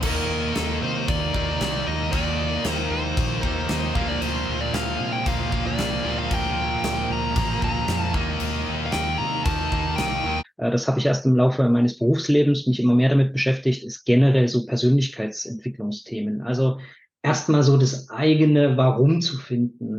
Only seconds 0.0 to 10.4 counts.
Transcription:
0.03 fingered electric bass D#2, overdriven electric guitar D#3 A#3 D#4, lead electric guitar A#4, kick, crash
0.30 fingered electric bass D#2
0.55 fingered electric bass D#2, lead electric guitar A4, snare, crash
0.82 fingered electric bass C3, lead electric guitar C5
1.08 fingered electric bass D#2, lead electric guitar D5, kick, crash
1.34 fingered electric bass D#2, overdriven electric guitar D#3 A#3 D#4, kick
1.61 fingered electric bass C2, overdriven electric guitar D#3 A#3 D#4, snare, crash
1.86 fingered electric bass D#2, distorted electric guitar D#3 A#3 D#4, lead electric guitar D#5
2.12 fingered electric bass D#2, overdriven electric guitar D#3 A#3 D#4, lead electric guitar D5, kick, crash
2.64 fingered electric bass D#2, snare, crash
2.71 lead electric guitar C5
2.90 fingered electric bass D#2, lead electric guitar C5
3.17 fingered electric bass A#1, kick, crash
3.42 fingered electric bass D#2, overdriven electric guitar D#3 A#3 D#4, kick
3.68 fingered electric bass D#2, overdriven electric guitar D#3 A#3 D#4, snare, crash
3.94 fingered electric bass D2, overdriven electric guitar A#2 F3 A#3, lead electric guitar F5, kick
4.08 lead electric guitar D5
4.21 fingered electric bass D2, lead electric guitar C5, crash
4.48 fingered electric bass D2
4.61 lead electric guitar D5
4.74 fingered electric bass D2, lead electric guitar F5, snare, crash
5.00 fingered electric bass C3
5.12 lead electric guitar G5
5.26 fingered electric bass D2, overdriven electric guitar A#2 F3 A#3, lead electric guitar F5, kick, crash
5.52 fingered electric bass D2, overdriven electric guitar A#2 F3 A#3, kick
5.67 lead electric guitar D5
5.78 fingered electric bass C2, distorted electric guitar A#2 F3 A#3, snare, crash
6.05 fingered electric bass D2, overdriven electric guitar A#2 F3 A#3
6.19 lead electric guitar F5
6.31 fingered electric bass D2, lead electric guitar G5, kick, crash
6.83 fingered electric bass D2, snare, crash
7.10 fingered electric bass D2, lead electric guitar A#5
7.36 fingered electric bass A1, overdriven electric guitar A#2 F3 A#3, kick, crash
7.62 fingered electric bass D2, overdriven electric guitar A#2 F3 A#3, lead electric guitar A#5, kick
7.87 fingered electric bass F2, distorted electric guitar A#2 F3 A#3, snare, crash
7.99 lead electric guitar A5
8.14 fingered electric bass D#2, overdriven electric guitar D#3 A#3 D#4, kick
8.40 fingered electric bass D#2, crash
8.68 fingered electric bass D#2
8.86 lead electric guitar F5
8.92 fingered electric bass D#2, lead electric guitar G5, snare, crash
9.18 fingered electric bass C3, lead electric guitar A#5
9.44 fingered electric bass D#2, overdriven electric guitar D#3 A#3, lead electric guitar A5, kick, crash
9.49 overdriven electric guitar D#4
9.72 fingered electric bass D#2, overdriven electric guitar D#3 A#3 D#4, kick
9.96 fingered electric bass C2, distorted electric guitar D#3 A#3, lead electric guitar G5, snare, crash
10.00 distorted electric guitar D#4
10.24 fingered electric bass D#2, overdriven electric guitar D#3 A#3 D#4

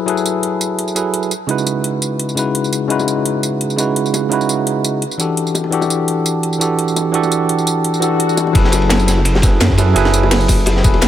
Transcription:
Already playing: tine electric piano F#3 E4 G#4 A4 B4
0.06 tine electric piano F#3 E4 G#4 A4 B4, closed hi-hat
0.17 tambourine
0.26 closed hi-hat, tambourine
0.43 closed hi-hat
0.61 closed hi-hat, tambourine
0.79 closed hi-hat
0.88 tambourine
0.95 tine electric piano F#3 E4 G#4 A4 B4, closed hi-hat, tambourine
1.14 closed hi-hat
1.23 tambourine
1.31 closed hi-hat, tambourine
1.47 tine electric piano C#3 G#3 D#4 E4 F#4 B4, closed hi-hat
1.58 tambourine
1.67 closed hi-hat, tambourine
1.84 closed hi-hat
2.02 closed hi-hat, tambourine
2.19 closed hi-hat
2.29 tambourine
2.35 tine electric piano C#3 G#3 D#4 E4 F#4 B4, closed hi-hat, tambourine
2.55 closed hi-hat
2.64 tambourine
2.73 closed hi-hat, tambourine
2.88 tine electric piano C#3 G#3 D#4 E4 F#4 B4, closed hi-hat
2.99 tambourine, high bongo
3.08 closed hi-hat, tambourine
3.25 closed hi-hat
3.43 closed hi-hat, tambourine
3.61 closed hi-hat
3.70 tambourine
3.76 tine electric piano C#3 G#3 D#4 E4 F#4 B4, closed hi-hat, tambourine
3.96 closed hi-hat
4.06 tambourine
4.14 closed hi-hat, tambourine, high bongo
4.29 tine electric piano C#3 G#3 D#4 E4 F#4 B4, closed hi-hat
4.41 tambourine
4.49 closed hi-hat, tambourine
4.67 closed hi-hat
4.84 closed hi-hat, tambourine
5.02 closed hi-hat
5.11 tambourine
5.18 tine electric piano E3 D4 F#4 G4 A4, closed hi-hat, tambourine
5.37 closed hi-hat
5.47 tambourine
5.55 closed hi-hat, tambourine, high bongo
5.64 high bongo
5.71 tine electric piano E3 D4 F#4 G4 A4, closed hi-hat
5.82 tambourine, high bongo
5.90 closed hi-hat, tambourine
6.08 closed hi-hat
6.26 closed hi-hat, tambourine
6.43 closed hi-hat
6.53 tambourine
6.59 tine electric piano E3 D4 F#4 G4 A4, closed hi-hat, tambourine
6.79 closed hi-hat
6.88 tambourine
6.96 closed hi-hat, tambourine, high bongo
7.12 tine electric piano E3 D4 F#4 G4 A4, closed hi-hat
7.23 tambourine, high bongo
7.32 closed hi-hat, tambourine
7.49 closed hi-hat
7.58 tambourine
7.67 closed hi-hat, tambourine
7.84 closed hi-hat, swell
7.94 tambourine
8.00 tine electric piano E3 D4 F#4 G4 A4, closed hi-hat, tambourine
8.20 closed hi-hat
8.29 tambourine
8.37 closed hi-hat, tambourine, high bongo
8.47 high bongo
8.53 detuned saw bass F#1, tine electric piano F#3 E4 G#4 A4 B4, kick, closed hi-hat, ride
8.64 snare
8.72 closed hi-hat, ride, tambourine, high bongo
8.82 ride
8.90 snare, closed hi-hat, ride, high bongo
8.99 ride, tambourine
9.07 snare, closed hi-hat, ride, tambourine
9.18 high bongo
9.25 closed hi-hat, ride
9.35 snare, high bongo
9.42 tine electric piano F#3 E4 G#4 A4 B4, kick, snare, closed hi-hat, ride, tambourine
9.60 detuned saw bass F#2, snare, closed hi-hat, ride, high bongo
9.70 kick, snare
9.77 tine electric piano F#3 E4 G#4 A4 B4, closed hi-hat, ride, tambourine, high bongo
9.94 detuned saw bass F#1, tine electric piano F#3 E4 G#4 A4 B4, closed hi-hat, ride
10.05 snare, high bongo
10.14 closed hi-hat, ride, tambourine
10.23 high bongo
10.31 snare, closed hi-hat, open hi-hat
10.41 tambourine
10.48 kick, open hi-hat, ride, tambourine, high bongo
10.66 closed hi-hat, ride, high bongo
10.76 snare
10.83 detuned saw bass E1, tine electric piano F#3 E4 G#4 A4 B4, kick, closed hi-hat, ride, tambourine
10.94 ride, high bongo
11.01 detuned saw bass F#1, snare, closed hi-hat, ride

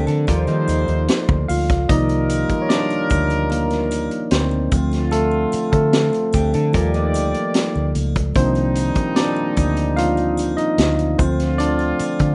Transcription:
Already playing: tine electric piano F3 A3 C4 D4 A4 A#4 C5 D5
0.07 fingered electric bass D3, clean electric guitar D4 A4, closed hi-hat, muted triangle
0.27 fingered electric bass D#2, tine electric piano F3 G3 D5, horn section G3 D#4 C5, clean electric guitar F4 A#4, kick, closed hi-hat, muted triangle
0.47 fingered electric bass D#3, clean electric guitar A#3 D#4, closed hi-hat, muted triangle
0.68 fingered electric bass D#2, closed hi-hat, triangle
0.88 fingered electric bass D#2, closed hi-hat, muted triangle
1.08 snare, closed hi-hat, muted triangle
1.29 fingered electric bass D2, kick, muted triangle
1.48 fingered electric bass D2, tine electric piano F4 F5, open hi-hat, triangle
1.70 fingered electric bass C#2, kick, snare, closed hi-hat, muted triangle
1.89 fingered electric bass C2, tine electric piano D#3 F3 A#3 D#4 D5 D#5, horn section G3 F4 A#4, kick, closed hi-hat, muted triangle
2.09 closed hi-hat, muted triangle
2.29 closed hi-hat, triangle
2.49 kick, closed hi-hat, muted triangle
2.62 tine electric piano C#5
2.69 tine electric piano D4 D5, snare, closed hi-hat, muted triangle
2.91 closed hi-hat, muted triangle
3.10 fingered electric bass D2, kick, closed hi-hat, triangle
3.30 closed hi-hat, muted triangle
3.50 tine electric piano A#3 A#4, closed hi-hat, muted triangle
3.70 snare, closed hi-hat, muted triangle
3.91 closed hi-hat, triangle
4.11 closed hi-hat, muted triangle
4.31 fingered electric bass D2, tine electric piano C4 C5, snare, closed hi-hat, muted triangle
4.51 muted triangle
4.71 fingered electric bass D2, horn section D3 C4 F4, tine electric piano F3 A3 C4, kick, closed hi-hat, triangle
4.92 snare, closed hi-hat, muted triangle
5.11 tine electric piano A3 A4, closed hi-hat, muted triangle
5.31 muted triangle
5.52 muted fingered electric bass stroke, closed hi-hat, triangle
5.72 fingered electric bass D3, tine electric piano A3 A4, kick, closed hi-hat, muted triangle
5.93 snare, closed hi-hat, muted triangle
6.13 closed hi-hat, muted triangle
6.33 fingered electric bass D2, clean electric guitar D4 G4, kick, closed hi-hat, triangle
6.54 fingered electric bass D3, clean electric guitar D4 A4, closed hi-hat, muted triangle
6.73 fingered electric bass D#2, horn section D#3 G4 D5, tine electric piano F3 G3 D5, clean electric guitar F4 A#4, kick, closed hi-hat, muted triangle
6.94 clean electric guitar A#3 D#4, closed hi-hat, muted triangle
7.14 fingered electric bass D2, closed hi-hat, triangle
7.34 closed hi-hat, muted triangle
7.54 snare, closed hi-hat, muted triangle
7.76 fingered electric bass D2, muted triangle
7.95 fingered electric bass C#2, closed hi-hat, triangle
8.16 kick, closed hi-hat, muted triangle
8.35 fingered electric bass C2, horn section A#2 G3 D#4, tine electric piano D#3 F3 A#3 C4 D4 C5, kick, closed hi-hat, muted triangle
8.55 closed hi-hat, muted triangle
8.75 closed hi-hat, triangle
8.95 kick, closed hi-hat, muted triangle
9.16 tine electric piano D4 D5, snare, closed hi-hat, muted triangle
9.36 muted triangle
9.57 fingered electric bass D2, kick, closed hi-hat, triangle
9.77 closed hi-hat, muted triangle
9.96 tine electric piano F3 A#3 D4 D#4 F4 F5, closed hi-hat, muted triangle
10.17 closed hi-hat, muted triangle
10.37 closed hi-hat, triangle
10.57 tine electric piano D#4 D#5, closed hi-hat, muted triangle
10.78 fingered electric bass D2, snare, closed hi-hat, muted triangle
10.99 closed hi-hat, muted triangle
11.18 fingered electric bass D2, horn section D3 C4 F4, tine electric piano F3 A3 C4 C5, kick, closed hi-hat, triangle
11.40 snare, closed hi-hat, muted triangle
11.58 tine electric piano D4 D5, closed hi-hat, muted triangle
11.79 closed hi-hat, muted triangle
11.99 muted fingered electric bass stroke, closed hi-hat, triangle
12.19 fingered electric bass D3, kick, closed hi-hat, muted triangle

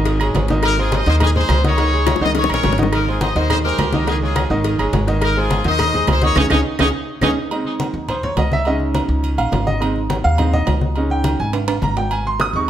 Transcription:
Already playing: upright bass G#1, grand piano D#3 D#4 D#5
0.05 cowbell, high conga, low agogo
0.20 grand piano G#3 G#4 C#5, high conga, low agogo, claves
0.34 upright bass G#1, grand piano G#3 G#4 C#5, cowbell, high conga, low timbale, low agogo
0.48 grand piano D#3 D#4 D#5, cowbell, high conga
0.63 horn section D#4 A#4, cowbell, high conga, low agogo, claves
0.78 grand piano G#3 G#4 C5, horn section F4 G#4, high conga
0.92 horn section C5 D#5, cowbell, high conga, low timbale, low agogo
1.06 upright bass D#2, grand piano D#3 D#4 D#5, horn section G#4 C5, cowbell, high conga
1.20 horn section D#4 G#4, cowbell, high conga, low conga, low agogo, claves
1.35 grand piano G#3 G#4 C5, horn section G#4 C5, high conga, low conga
1.49 upright bass C#2, cowbell, high conga, low timbale, low agogo, claves
1.64 grand piano D#3 D#4 D#5, horn section G#4 C#5, cowbell, high conga
1.77 grand piano D#3 D#4 D#5, cowbell, high conga, low agogo
1.93 grand piano G#3 G#4 C#5, high conga
2.06 cowbell, high bongo, high conga, low timbale, low agogo, claves
2.16 high bongo
2.21 upright bass C#2, grand piano D#3 D#4 D#5, horn section C5 D#5, high conga
2.26 low bongo
2.35 horn section G#4 C#5, cowbell, low bongo, high conga, low agogo
2.44 low bongo
2.49 upright bass A#1, grand piano G#3 G#4 C#5, horn section A#4 C#5, high conga, low agogo, claves
2.54 low bongo
2.63 upright bass G#1, grand piano G#3 G#4 C#5, cowbell, low bongo, high conga, low timbale, low agogo
2.72 low bongo
2.78 grand piano D#3 D#4 D#5, cowbell, high conga
2.83 low bongo
2.92 horn section D#4 A#4, cowbell, high conga, low agogo, claves
3.07 grand piano G#3 G#4 C5, horn section F4 G#4, high conga
3.21 horn section C5 D#5, cowbell, high conga, low timbale, low agogo
3.36 upright bass D#2, grand piano D#3 D#4 D#5, horn section G#4 C5, cowbell, high conga
3.50 horn section G#4 C5, cowbell, high conga, low conga, low agogo, claves
3.64 grand piano G#3 G#4 C5, horn section G4 A#4, high conga
3.78 upright bass C#2, cowbell, high conga, low timbale, low agogo, claves
3.93 grand piano D#3 D#4 D#5, cowbell, high conga
4.07 grand piano D#3 D#4 D#5, horn section D#4 G#4, cowbell, high conga, low agogo
4.22 grand piano G#3 G#4 C#5, horn section F4 G#4, high conga
4.36 cowbell, high conga, low timbale, low agogo, claves
4.50 upright bass G#1, grand piano D#3 D#4 D#5, high conga
4.64 cowbell, high conga, low agogo
4.79 upright bass G1, grand piano G#3 G#4 C#5, high conga, low agogo, claves
4.93 upright bass G#1, grand piano G#3 G#4 C#5, cowbell, high conga, low timbale, low agogo
5.07 grand piano D#3 D#4 D#5, cowbell
5.21 horn section D#4 A#4, cowbell, high conga, low agogo, claves
5.36 grand piano G#3 G#4 C5, horn section F4 G#4, high conga
5.50 cowbell, high conga, low timbale, low agogo
5.64 upright bass D#2, grand piano D#3 D#4 D#5, horn section C5 D#5, cowbell, high conga
5.79 cowbell, high conga, low conga, low agogo, claves
5.94 grand piano G#3 G#4 C5, high conga, low conga
6.07 upright bass C#2, horn section G#4 C5, cowbell, high conga, low timbale, low agogo, claves
6.22 grand piano D#3 D#4 D#5, horn section G#4 C#5, cowbell, high conga
6.36 upright bass C#2, grand piano C#4 D#4 G#4, horn section D#4 G#4 C#5, cowbell, high conga, high timbale, claves
6.50 upright bass C#2, grand piano C#4 D#4 G#4, horn section D#4 G#4 C#5, cowbell, high conga, high timbale, claves
6.79 upright bass C#2, grand piano C#4 D#4 G#4, horn section D#4 G#4 C#5, cowbell, high conga, high timbale, claves
7.21 upright bass C#2, grand piano C#4 D#4 G#4, horn section D#4 G#4 C#5, cowbell, high conga, high timbale, claves
7.51 grand piano G#3 C4 D#4, high conga, low agogo
7.65 high conga
7.80 high conga, low timbale, low agogo
7.94 upright bass D#2, high conga
8.09 grand piano C5, high conga, low conga, low agogo
8.23 grand piano C#5, high conga, low conga
8.37 upright bass C#2, grand piano D#5, high conga, low timbale, low agogo
8.52 grand piano E5, high conga
8.65 grand piano G#3 C#4 D#4 D#5, high conga, low agogo
8.80 high conga
8.95 high conga, low timbale, low agogo
9.09 upright bass C#2, high conga
9.23 high conga, low agogo
9.38 upright bass A#1, grand piano F5, high conga, low agogo
9.52 upright bass G#1, high conga, low timbale, low agogo
9.67 grand piano D#5, high conga
9.80 grand piano G#3 C4 D#4, high conga, low agogo
9.96 high conga
10.10 high conga, low timbale, low agogo
10.24 upright bass D#2, grand piano F5, high conga
10.38 grand piano G#3 C4 D#4, high conga, low conga, low agogo
10.54 grand piano D#5, high conga, low conga
10.67 upright bass C#2, high conga, low timbale, low agogo
10.81 high conga
10.96 grand piano G#3 C#4 D#4, high conga, low agogo
11.10 grand piano G5, high conga
11.24 high conga, low timbale, low agogo
11.39 upright bass G#1, grand piano G#5, high conga
11.53 high conga, high timbale, low agogo
11.68 high conga, high timbale, low agogo
11.82 upright bass G#1, grand piano A#5, high conga, low agogo
11.97 grand piano G5, low timbale
12.11 grand piano G#5, high conga, low agogo
12.25 grand piano C6, high conga
12.40 grand piano D#6, high conga, low timbale, low agogo
12.53 upright bass D#2, grand piano G#3 C4 D#4 C#6, high conga

